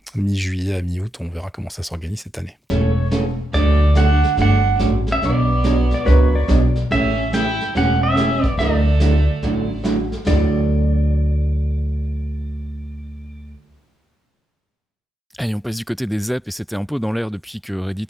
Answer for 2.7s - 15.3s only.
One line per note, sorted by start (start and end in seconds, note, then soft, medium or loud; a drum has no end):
2.70 3.37 E1 medium
2.70 2.92 C#3 medium
2.70 2.92 E3 medium
2.70 3.07 A3 medium
2.70 2.92 A3 medium
2.70 2.92 C#4 medium
2.70 2.93 A4 medium
2.70 3.07 C#5 medium
3.11 3.23 C#3 medium
3.11 3.23 E3 medium
3.11 3.23 A3 medium
3.11 3.23 C#4 medium
3.11 3.24 A4 medium
3.11 snare medium
3.11 hi-hat pedal medium
3.53 4.21 D2 medium
3.53 3.76 D3 medium
3.53 3.76 F#3 medium
3.53 3.92 A3 medium
3.53 3.76 A3 medium
3.53 3.77 D4 medium
3.53 3.77 F#4 medium
3.53 3.97 D5 loud
3.53 brush sweep medium
3.53 snare soft
3.95 4.07 D3 medium
3.95 4.07 F#3 medium
3.95 4.08 A3 medium
3.95 4.34 D4 medium
3.95 4.08 D4 medium
3.95 4.08 F#4 medium
3.95 4.36 F#5 loud
3.95 snare medium
3.95 hi-hat pedal medium
4.23 snare soft
4.37 4.73 G1 medium
4.37 4.60 D3 medium
4.37 4.60 F#3 medium
4.37 4.60 A3 medium
4.37 4.77 D4 medium
4.37 4.61 D4 medium
4.37 4.61 F#4 medium
4.37 brush sweep medium
4.37 snare soft
4.42 4.79 F#5 loud
4.79 5.16 A1 medium
4.79 4.92 D3 medium
4.79 4.92 F#3 medium
4.79 4.92 A3 medium
4.79 4.92 D4 medium
4.79 4.92 F#4 medium
4.79 snare medium
4.79 hi-hat pedal medium
5.07 5.22 C#4 medium
5.07 snare soft
5.12 5.24 E5 medium
5.22 5.90 B1 medium
5.22 5.45 B2 medium
5.22 5.45 F#3 medium
5.22 5.45 B3 medium
5.22 6.04 B3 medium
5.22 5.45 D4 medium
5.22 5.45 F#4 medium
5.22 5.45 C#5 medium
5.22 6.05 D5 medium
5.22 brush sweep soft
5.22 snare soft
5.64 5.76 B2 medium
5.64 5.76 F#3 medium
5.64 5.76 B3 medium
5.64 5.76 D4 medium
5.64 5.76 F#4 medium
5.64 5.76 C#5 medium
5.64 snare medium
5.64 hi-hat pedal medium
5.91 6.07 D5 medium
5.91 snare soft
6.04 6.42 C#2 medium
6.04 6.28 B2 medium
6.04 6.28 F#3 medium
6.04 6.46 A#3 medium
6.04 6.28 B3 medium
6.04 6.28 D4 medium
6.04 6.28 F#4 medium
6.04 6.33 B4 medium
6.04 6.46 C#5 medium
6.04 6.29 C#5 medium
6.04 brush sweep medium
6.04 snare soft
6.35 6.82 D5 medium
6.48 6.84 B1 medium
6.48 6.60 B2 medium
6.48 6.60 F#3 medium
6.48 6.60 B3 medium
6.48 6.60 D4 medium
6.48 6.60 F#4 medium
6.48 6.61 C#5 medium
6.48 snare medium
6.48 hi-hat pedal medium
6.76 snare soft
6.91 7.58 A1 medium
6.91 7.13 C#3 medium
6.91 7.13 E3 medium
6.91 7.13 A3 medium
6.91 7.13 C#4 medium
6.91 7.31 C#4 loud
6.91 7.13 G4 medium
6.91 7.35 E5 loud
6.91 brush sweep medium
6.91 snare soft
7.33 7.45 C#3 medium
7.33 7.45 E3 medium
7.33 7.45 A3 medium
7.33 7.45 C#4 medium
7.33 7.72 E4 medium
7.33 7.45 G4 medium
7.33 7.77 G5 loud
7.33 snare medium
7.33 hi-hat pedal medium
7.60 snare soft
7.75 8.42 E1 medium
7.75 7.97 C#3 medium
7.75 7.97 E3 medium
7.75 7.97 A3 medium
7.75 8.00 C#4 medium
7.75 7.98 C#4 medium
7.75 7.98 G4 medium
7.75 8.02 F#5 loud
7.75 brush sweep medium
7.75 snare soft
8.03 8.44 C#4 medium
8.03 8.43 E5 medium
8.16 8.28 C#3 medium
8.16 8.28 E3 medium
8.16 8.28 A3 medium
8.16 8.29 C#4 medium
8.16 8.29 G4 medium
8.16 snare medium
8.16 hi-hat pedal medium
8.43 8.56 B3 medium
8.43 8.56 D5 medium
8.43 kick medium
8.43 snare soft
8.58 9.25 D2 medium
8.58 8.81 D3 medium
8.58 8.81 F#3 medium
8.58 9.81 A3 medium
8.58 8.82 A3 medium
8.58 8.81 E4 medium
8.58 8.82 F#4 medium
8.58 9.81 D5 medium
8.58 brush sweep soft
8.58 snare soft
9.00 9.12 D3 medium
9.00 9.13 F#3 medium
9.00 9.13 A3 medium
9.00 9.13 E4 medium
9.00 9.13 F#4 medium
9.00 snare medium
9.00 hi-hat pedal medium
9.42 10.10 A1 medium
9.42 9.65 D3 medium
9.42 9.65 F#3 medium
9.42 9.66 A3 medium
9.42 9.66 E4 medium
9.42 9.66 F#4 medium
9.42 brush sweep medium
9.42 snare soft
9.84 9.96 D3 medium
9.84 9.96 F#3 medium
9.84 9.96 A3 medium
9.84 9.96 E4 medium
9.84 9.97 F#4 medium
9.84 snare medium
9.84 hi-hat pedal medium
10.12 snare soft
10.27 13.52 D2 medium
10.27 13.77 D3 medium
10.27 13.77 F#3 medium
10.27 13.77 A3 medium
10.27 13.78 E4 medium
10.27 13.78 F#4 medium
10.27 13.52 D5 loud
10.27 snare loud
10.27 floor tom loud
10.27 splash medium